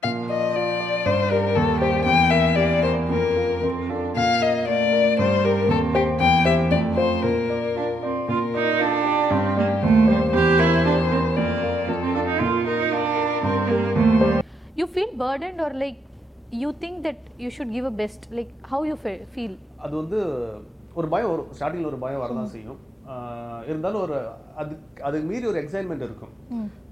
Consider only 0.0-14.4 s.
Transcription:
X:1
M:2/4
L:1/16
Q:1/4=117
K:Bb
V:1 name="Violin"
f2 e2 d4 | c2 B2 A2 G2 | g2 =e2 d2 c2 | B4 z4 |
f2 e2 d4 | c2 B2 A2 G2 | g2 =e2 d2 c2 | B6 z2 |
B4 A2 G2- | G4 c4 | c8 | d4 A2 z2 |
B8- | B4 c4 |]
V:2 name="Grand piano"
B,,2 d2 F2 d2 | G,,2 [Gd]2 E,,2 [Gc]2 | =E,,2 B2 G2 B2 | F,,2 [FB]2 F,,2 [FA]2 |
B,,2 B2 F2 B2 | G,,2 [GB]2 E,,2 [Gc]2 | =E,,2 [Gc]2 F,,2 [Fc]2 | B,,2 d2 F2 d2 |
B,,2 d2 F2 d2 | G,,2 [Gd]2 E,,2 [Gc]2 | =E,,2 B2 G2 B2 | F,,2 [FB]2 F,,2 [FA]2 |
B,,2 B2 F2 B2 | G,,2 [GB]2 E,,2 [Gc]2 |]
V:3 name="Cello"
F,8 | G,8 | B,8 | B,4 C2 D2 |
B,4 A,4 | G,4 C4 | B,4 A,4 | B,4 D2 C2 |
F2 E2 D4 | C2 B,2 A,2 G,2 | G2 =E2 D2 C2 | B,4 z C D E |
F2 E2 D4 | C2 B,2 A,2 G,2 |]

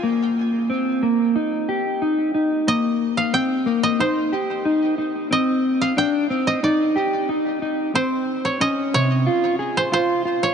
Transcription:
X:1
M:4/4
L:1/16
Q:1/4=91
K:Cm
V:1 name="Koto"
g6 z8 z2 | e3 f g3 e c3 z4 z | e3 f g3 e d3 z4 z | c3 _d e2 d4- d c c3 d |]
V:2 name="Clean electric guitar"
B,4 C2 B,2 E2 G2 E2 E2 | B,4 C2 B,2 E2 G2 E2 E2 | C4 D2 C2 E2 G2 E2 E2 | C4 _D2 C,2 F2 A2 F2 F2 |]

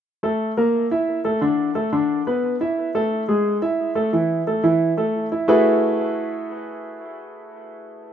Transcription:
X:1
M:4/4
L:1/8
Q:1/4=177
K:Emix
V:1 name="Grand piano"
z [A,A]2 [_B,_B]2 [Ee]2 [A,A] | [D,D]2 [A,A] [D,D]2 [B,B]2 [Ee]- | [Ee] [A,A]2 [G,G]2 [Ee]2 [A,A] | [E,E]2 [A,A] [E,E]2 [A,A]2 [Ee] |
[A,EFGAB]8- | [A,EFGAB]8 |]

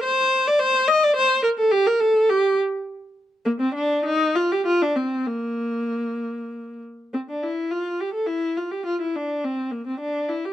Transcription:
X:1
M:3/4
L:1/16
Q:1/4=104
K:Bb
V:1 name="Viola"
c3 d c2 e d c2 B A | G B A2 G2 z6 | B, C D2 E2 F G F D C2 | B,8- B,2 z2 |
[K:F] C D E2 F2 G A E2 F G | F E D2 C2 B, C D2 E G |]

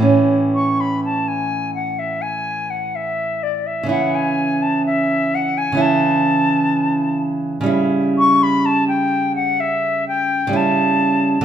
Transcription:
X:1
M:4/4
L:1/16
Q:1/4=63
K:A
V:1 name="Flute"
z2 c' b a g2 f e g2 f e2 d e | f g2 a e2 f g a6 z2 | [K:Amix] z2 c' b a g2 f e2 g2 a4 |]
V:2 name="Nylon-string guitar" clef=bass
[A,,E,C]16 | [C,E,E]8 [C,E,E]8 | [K:Amix] [C,G,E]12 [C,G,E]4 |]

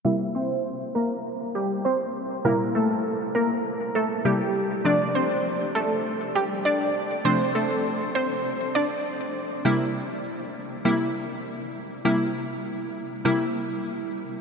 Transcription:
X:1
M:4/4
L:1/16
Q:1/4=100
K:Cmix
V:1 name="Synth pluck"
[Ee]2 [Cc]3 z [B,B] z3 [G,G] z [Cc]3 z | [B,B]2 [A,A]3 z [B,B] z3 [A,A] z [G,G]3 z | [Dd]2 [Cc]3 z [A,A] z3 [G,G] z [Dd]3 z | [Cc]2 [A,A]3 z [Cc] z3 [Dd] z4 z |
z16 | z16 |]
V:2 name="Synth stab" clef=bass
[C,G,B,E]16 | [B,,C,G,E]12 [C,G,B,E]4 | [C,F,A,D]16 | [C,F,A,D]16 |
[C,G,B,E]6 z2 [C,G,B,E]6 z2 | [C,G,B,E]6 z2 [C,G,B,E]6 z2 |]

